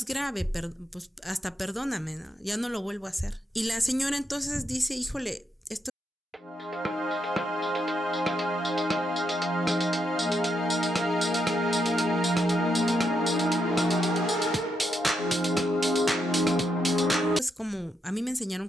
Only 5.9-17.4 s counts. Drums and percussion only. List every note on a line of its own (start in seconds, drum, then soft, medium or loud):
6.34 closed hi-hat medium
6.34 tambourine soft
6.60 tambourine medium
6.73 closed hi-hat soft
6.73 tambourine soft
6.85 cross-stick medium
6.85 closed hi-hat medium
6.85 tambourine soft
7.11 tambourine medium
7.24 closed hi-hat soft
7.24 tambourine soft
7.36 cross-stick medium
7.36 closed hi-hat medium
7.36 tambourine soft
7.62 tambourine medium
7.75 closed hi-hat soft
7.75 tambourine soft
7.88 closed hi-hat medium
7.88 tambourine soft
8.13 tambourine medium
8.26 cross-stick medium
8.26 closed hi-hat soft
8.26 tambourine soft
8.39 closed hi-hat medium
8.39 tambourine soft
8.65 tambourine medium
8.78 closed hi-hat soft
8.78 tambourine soft
8.90 cross-stick medium
8.90 closed hi-hat medium
8.90 tambourine soft
9.16 tambourine medium
9.29 closed hi-hat soft
9.29 tambourine soft
9.42 closed hi-hat medium
9.42 tambourine soft
9.67 cross-stick medium
9.67 tambourine medium
9.81 closed hi-hat soft
9.81 tambourine soft
9.93 closed hi-hat medium
9.93 tambourine soft
10.19 tambourine medium
10.32 closed hi-hat soft
10.32 tambourine soft
10.44 closed hi-hat medium
10.44 tambourine soft
10.70 tambourine medium
10.83 closed hi-hat soft
10.83 tambourine soft
10.96 cross-stick medium
10.96 closed hi-hat medium
10.96 tambourine soft
11.21 tambourine medium
11.34 closed hi-hat soft
11.34 tambourine soft
11.47 cross-stick medium
11.47 closed hi-hat medium
11.47 tambourine soft
11.73 tambourine medium
11.86 closed hi-hat soft
11.86 tambourine soft
11.98 closed hi-hat medium
11.98 tambourine soft
12.24 tambourine medium
12.37 cross-stick medium
12.37 closed hi-hat soft
12.37 tambourine soft
12.49 closed hi-hat medium
12.49 tambourine soft
12.75 tambourine medium
12.88 closed hi-hat soft
12.88 tambourine soft
13.01 cross-stick medium
13.01 closed hi-hat medium
13.01 tambourine soft
13.26 tambourine medium
13.39 closed hi-hat soft
13.39 tambourine soft
13.52 closed hi-hat medium
13.52 tambourine soft
13.77 cross-stick medium
13.77 tambourine medium
13.91 closed hi-hat soft
13.91 tambourine soft
14.03 closed hi-hat medium
14.03 tambourine soft
14.16 closed hi-hat soft
14.29 tambourine medium
14.42 closed hi-hat soft
14.42 tambourine soft
14.54 kick loud
14.54 closed hi-hat medium
14.54 tambourine soft
14.80 open hi-hat loud
14.80 tambourine medium
14.93 closed hi-hat medium
14.93 tambourine soft
15.05 kick loud
15.05 cross-stick medium
15.05 clap loud
15.05 closed hi-hat medium
15.05 tambourine soft
15.31 kick medium
15.31 open hi-hat medium
15.31 tambourine medium
15.44 closed hi-hat medium
15.44 tambourine soft
15.57 kick loud
15.57 cross-stick medium
15.57 closed hi-hat medium
15.57 tambourine soft
15.83 open hi-hat loud
15.83 tambourine medium
15.96 closed hi-hat medium
15.96 tambourine soft
16.08 kick loud
16.08 clap loud
16.08 closed hi-hat medium
16.08 tambourine soft
16.34 open hi-hat loud
16.34 tambourine medium
16.47 cross-stick medium
16.47 closed hi-hat soft
16.47 tambourine soft
16.59 kick loud
16.59 closed hi-hat medium
16.59 tambourine soft
16.85 open hi-hat loud
16.85 tambourine medium
16.98 closed hi-hat medium
16.98 tambourine soft
17.11 kick loud
17.11 cross-stick medium
17.11 clap loud
17.11 closed hi-hat medium
17.11 tambourine soft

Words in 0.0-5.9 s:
grave, pues hasta perdóname, ya no lo vuelvo a hacer. Y la señora entonces dice, híjole, esto